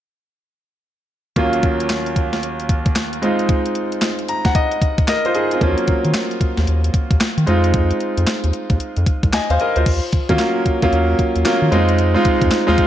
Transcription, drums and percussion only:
1.36 kick, closed hi-hat
1.53 closed hi-hat
1.63 kick, closed hi-hat
1.80 closed hi-hat
1.90 snare, clap, closed hi-hat
2.06 closed hi-hat
2.16 kick, closed hi-hat
2.33 snare, closed hi-hat
2.43 closed hi-hat
2.60 closed hi-hat
2.69 kick, closed hi-hat
2.86 kick, closed hi-hat
2.96 snare, clap, closed hi-hat
3.13 closed hi-hat
3.23 closed hi-hat
3.39 closed hi-hat
3.49 kick, closed hi-hat
3.66 closed hi-hat
3.75 closed hi-hat
3.92 closed hi-hat
4.02 snare, clap, closed hi-hat
4.19 closed hi-hat
4.28 closed hi-hat
4.45 kick, snare, closed hi-hat
4.55 kick, closed hi-hat
4.71 closed hi-hat
4.82 kick, closed hi-hat
4.98 kick, closed hi-hat
5.08 snare, clap, closed hi-hat
5.25 closed hi-hat
5.35 closed hi-hat
5.51 closed hi-hat
5.61 kick, closed hi-hat
5.78 closed hi-hat
5.87 kick, closed hi-hat
6.05 closed hi-hat
6.14 snare, clap, closed hi-hat
6.31 closed hi-hat
6.41 kick, closed hi-hat
6.57 snare, closed hi-hat
6.67 closed hi-hat
6.84 closed hi-hat
6.94 kick, closed hi-hat
7.11 kick, closed hi-hat
7.21 snare, clap, closed hi-hat
7.38 closed hi-hat
7.47 closed hi-hat
7.64 closed hi-hat
7.74 kick, closed hi-hat
7.91 closed hi-hat
8.00 closed hi-hat
8.17 closed hi-hat
8.27 snare, clap, closed hi-hat
8.44 closed hi-hat
8.53 closed hi-hat
8.70 kick, closed hi-hat
8.80 closed hi-hat
8.96 closed hi-hat
9.06 kick, closed hi-hat
9.23 kick, closed hi-hat
9.33 snare, clap, closed hi-hat
9.50 closed hi-hat
9.60 closed hi-hat
9.76 closed hi-hat
9.86 kick, closed hi-hat, crash
10.12 kick, closed hi-hat
10.29 kick, closed hi-hat
10.39 snare, clap, closed hi-hat
10.66 kick, closed hi-hat
10.82 kick, closed hi-hat
10.93 closed hi-hat
11.19 kick, closed hi-hat
11.36 closed hi-hat
11.45 snare, clap, closed hi-hat
11.72 closed hi-hat
11.89 closed hi-hat
11.98 closed hi-hat
12.25 kick, closed hi-hat
12.41 kick, closed hi-hat
12.51 snare, clap, closed hi-hat
12.78 kick, closed hi-hat

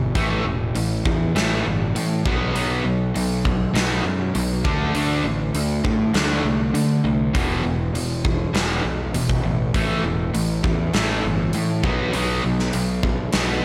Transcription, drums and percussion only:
0.15 kick, open hi-hat
0.75 open hi-hat
1.05 kick
1.36 snare, open hi-hat
1.96 open hi-hat
2.26 kick
2.56 open hi-hat
3.16 open hi-hat
3.45 kick
3.75 snare, open hi-hat
4.35 open hi-hat
4.65 kick
4.95 open hi-hat
5.55 open hi-hat
5.85 kick
6.14 snare, open hi-hat
6.75 open hi-hat
7.35 kick, open hi-hat
7.95 open hi-hat
8.25 kick
8.55 snare, open hi-hat
9.14 open hi-hat
9.29 kick
9.74 kick, open hi-hat
10.35 open hi-hat
10.64 kick
10.94 snare, open hi-hat
11.53 open hi-hat
11.84 kick
12.13 open hi-hat
12.59 snare
12.73 open hi-hat
13.03 kick
13.33 snare, open hi-hat

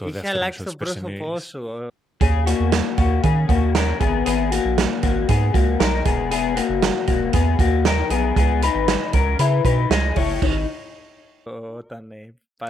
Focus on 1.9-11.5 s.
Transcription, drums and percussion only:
2.21 kick, closed hi-hat
2.47 closed hi-hat
2.72 snare, closed hi-hat
2.98 kick, closed hi-hat
3.23 kick, closed hi-hat
3.49 kick, closed hi-hat
3.75 snare, closed hi-hat
4.00 kick, closed hi-hat
4.26 closed hi-hat
4.52 closed hi-hat
4.78 snare, closed hi-hat
5.03 kick, closed hi-hat
5.28 kick, closed hi-hat
5.54 kick, closed hi-hat
5.80 snare, closed hi-hat
6.05 kick, closed hi-hat
6.31 closed hi-hat
6.57 closed hi-hat
6.82 snare, closed hi-hat
7.07 kick, closed hi-hat
7.33 kick, closed hi-hat
7.59 kick, closed hi-hat
7.85 snare, closed hi-hat
8.10 closed hi-hat
8.36 kick, closed hi-hat
8.62 closed hi-hat
8.88 snare, closed hi-hat
9.13 kick, closed hi-hat
9.39 closed hi-hat
9.65 kick, closed hi-hat
9.91 snare, closed hi-hat
10.16 kick, open hi-hat
10.42 kick, crash

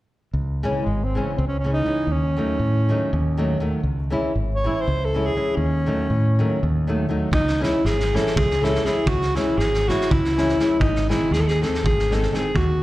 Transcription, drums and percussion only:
7.33 kick
7.48 snare
7.63 snare
7.85 snare
8.00 snare
8.15 snare
8.26 snare
8.37 kick
8.51 snare
8.64 snare
8.75 snare
8.86 snare
9.07 kick
9.22 snare
9.36 snare
9.59 snare
9.74 snare
9.89 snare
10.01 snare
10.11 kick
10.25 snare
10.38 snare
10.49 snare
10.60 snare
10.81 kick
10.95 snare
11.10 snare
11.33 snare
11.48 snare
11.62 snare
11.74 snare
11.86 kick
11.99 snare
12.12 snare
12.23 snare
12.34 snare
12.56 kick

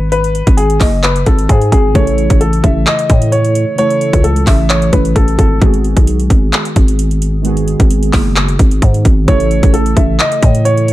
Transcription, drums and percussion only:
0.12 closed hi-hat
0.24 closed hi-hat
0.35 closed hi-hat
0.47 kick, closed hi-hat
0.58 closed hi-hat
0.70 closed hi-hat
0.81 kick, clap, open hi-hat
1.03 clap, closed hi-hat
1.16 closed hi-hat
1.26 kick, closed hi-hat
1.39 closed hi-hat
1.49 kick, closed hi-hat
1.61 closed hi-hat
1.72 kick, closed hi-hat
1.95 kick, closed hi-hat
2.07 closed hi-hat
2.18 closed hi-hat
2.30 kick, closed hi-hat
2.41 closed hi-hat
2.53 closed hi-hat
2.64 kick, closed hi-hat
2.87 clap, closed hi-hat
2.99 closed hi-hat
3.10 kick, closed hi-hat
3.22 closed hi-hat
3.32 closed hi-hat
3.45 closed hi-hat
3.55 closed hi-hat
3.78 closed hi-hat
3.90 closed hi-hat
4.01 closed hi-hat
4.13 kick, closed hi-hat
4.24 closed hi-hat
4.36 closed hi-hat
4.47 kick, clap, open hi-hat
4.70 clap, closed hi-hat
4.82 closed hi-hat
4.93 kick, closed hi-hat
5.05 closed hi-hat
5.16 kick, closed hi-hat
5.28 closed hi-hat
5.39 kick, closed hi-hat
5.62 kick, closed hi-hat
5.74 closed hi-hat
5.84 closed hi-hat
5.97 kick, closed hi-hat
6.07 closed hi-hat
6.20 closed hi-hat
6.30 kick, closed hi-hat
6.53 clap, closed hi-hat
6.65 closed hi-hat
6.76 kick, closed hi-hat
6.88 closed hi-hat
6.99 closed hi-hat
7.11 closed hi-hat
7.22 closed hi-hat
7.45 closed hi-hat
7.57 closed hi-hat
7.68 closed hi-hat
7.80 kick, closed hi-hat
7.91 closed hi-hat
8.03 closed hi-hat
8.13 kick, clap, open hi-hat
8.36 clap, closed hi-hat
8.48 closed hi-hat
8.59 kick, closed hi-hat
8.71 closed hi-hat
8.82 kick, closed hi-hat
8.94 closed hi-hat
9.05 kick, closed hi-hat
9.28 kick, closed hi-hat
9.40 closed hi-hat
9.51 closed hi-hat
9.63 kick, closed hi-hat
9.74 closed hi-hat
9.86 closed hi-hat
9.97 kick, closed hi-hat
10.20 clap, closed hi-hat
10.32 closed hi-hat
10.43 kick, closed hi-hat
10.55 closed hi-hat
10.65 closed hi-hat
10.78 closed hi-hat
10.88 closed hi-hat

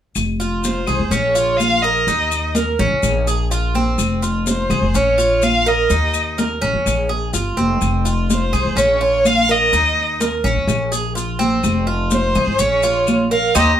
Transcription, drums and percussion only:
0.15 high conga, claves, maracas
0.41 high conga, maracas
0.64 high conga, maracas
0.87 claves, maracas
1.12 high conga, maracas
1.36 high conga, maracas
1.58 high conga, claves, maracas
1.84 high conga, maracas
2.08 high conga, maracas
2.31 high conga, claves, maracas
2.55 high conga, maracas
2.79 maracas
3.03 high conga, claves, maracas
3.27 high conga, maracas
3.51 high conga, maracas
3.75 high conga, maracas
3.99 high conga, claves, maracas
4.23 high conga, maracas
4.47 high conga, maracas
4.70 claves, maracas
4.95 high conga, maracas
5.19 high conga, maracas
5.42 high conga, claves, maracas
5.67 high conga, maracas
5.90 high conga, maracas
6.14 high conga, claves, maracas
6.39 high conga, maracas
6.63 high conga, maracas
6.86 high conga, claves, maracas
7.11 high conga
7.34 high conga, maracas
7.58 high conga, maracas
7.81 high conga, claves, maracas
8.06 high conga, maracas
8.30 high conga, maracas
8.53 claves, maracas
8.78 high conga, maracas
9.01 high conga
9.25 high conga, claves, maracas
9.49 high conga, maracas
9.73 high conga, maracas
9.97 high conga, claves
10.21 high conga, maracas
10.46 high conga, maracas
10.68 high conga, claves, maracas
10.93 high conga, maracas
11.17 high conga, maracas
11.40 high conga, maracas
11.64 high conga, claves, maracas
11.89 high conga
12.11 high conga, maracas
12.35 claves, maracas
12.59 high conga, maracas
12.83 high conga, maracas
13.07 high conga, claves, maracas
13.31 high conga, maracas
13.55 high conga, claves, maracas

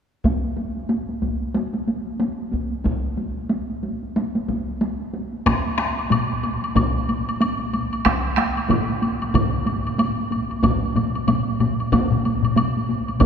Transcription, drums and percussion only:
0.24 taiko, taiko high
0.45 taiko high
0.57 taiko high
0.76 taiko high
0.89 taiko high
1.09 taiko high
1.22 taiko, taiko high
1.41 taiko high
1.54 taiko high
1.74 taiko high
1.88 taiko high
2.07 taiko high
2.20 taiko high
2.39 taiko high
2.52 taiko, taiko high
2.71 taiko high
2.84 taiko, taiko high
3.04 taiko high
3.17 taiko high
3.37 taiko high
3.49 taiko high
3.70 taiko high
3.83 taiko high
4.03 taiko high
4.16 taiko high
4.35 taiko high
4.48 taiko, taiko high
4.68 taiko high
4.81 taiko high
5.00 taiko high
5.14 taiko high
5.33 taiko high
5.46 taiko rim, taiko, taiko high, high woodblock
5.66 taiko high
5.78 taiko rim, taiko high, high woodblock
5.98 taiko high, high woodblock
6.10 taiko low-mid, taiko high, high woodblock
6.30 taiko high
6.43 taiko high, high woodblock
6.62 taiko high, high woodblock
6.75 taiko, taiko low-mid, taiko high, high woodblock
7.09 taiko high, high woodblock
7.28 taiko high, high woodblock
7.41 taiko high, high woodblock
7.60 taiko high
7.73 taiko high, high woodblock
7.93 taiko high, high woodblock
8.05 taiko rim, taiko, taiko high, high woodblock
8.25 taiko high
8.37 taiko rim, taiko high, high woodblock
8.57 taiko high, high woodblock
8.69 taiko mid, taiko high, high woodblock
8.89 taiko high
9.02 taiko high, high woodblock
9.22 taiko high, high woodblock
9.34 taiko, taiko mid, taiko high, high woodblock
9.66 taiko high, high woodblock
9.85 taiko high, high woodblock
9.98 taiko high, high woodblock
10.18 taiko high
10.31 taiko high, high woodblock
10.50 taiko high, high woodblock
10.63 taiko, taiko low-mid, taiko high, high woodblock
10.82 taiko high
10.96 taiko low-mid, taiko high, high woodblock
11.15 taiko high, high woodblock
11.27 taiko low-mid, taiko high, high woodblock
11.48 taiko high
11.60 taiko low-mid, taiko high, high woodblock
11.80 taiko high, high woodblock
11.92 taiko, taiko high, high woodblock
12.11 taiko low-mid
12.25 taiko high, high woodblock
12.42 taiko low-mid, taiko high, high woodblock
12.56 taiko low-mid, taiko high, high woodblock
12.76 taiko high
12.89 taiko high
13.08 taiko high, high woodblock
13.20 taiko, taiko low-mid, taiko mid, taiko high, high woodblock

